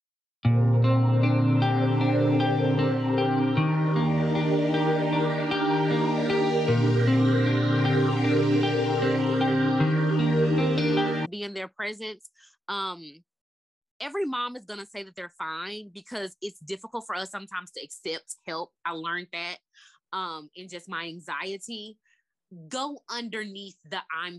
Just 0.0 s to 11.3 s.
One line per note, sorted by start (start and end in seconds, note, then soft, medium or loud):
0.45 3.57 A#2 medium
0.45 3.54 D3 medium
0.45 3.54 C4 medium
0.45 11.26 G4 medium
0.45 11.26 A#4 medium
0.84 2.78 C4 soft
1.23 2.00 D4 medium
1.62 2.40 G4 soft
2.01 4.35 D4 soft
2.40 3.17 G4 medium
2.79 3.64 C4 soft
3.18 4.74 G4 soft
3.57 6.65 D#3 medium
3.57 6.68 D#3 medium
3.57 6.65 D4 medium
3.96 5.90 A#3 medium
4.35 5.12 D4 soft
4.74 5.51 G4 medium
5.13 7.10 D4 soft
5.51 6.29 G4 medium
5.91 7.07 A#3 soft
6.30 7.85 G4 medium
6.68 9.80 A#2 medium
6.68 9.77 D3 medium
6.68 9.77 C4 medium
7.07 9.01 C4 medium
7.46 8.24 D4 medium
7.85 8.63 G4 medium
8.24 10.58 D4 medium
8.63 9.40 G4 medium
9.02 9.88 C4 soft
9.41 10.97 G4 soft
9.80 11.26 D#3 medium
9.80 11.26 D4 medium
10.19 11.26 A#3 medium
10.58 10.78 C4 soft
10.78 11.26 D4 soft
10.97 11.26 G4 medium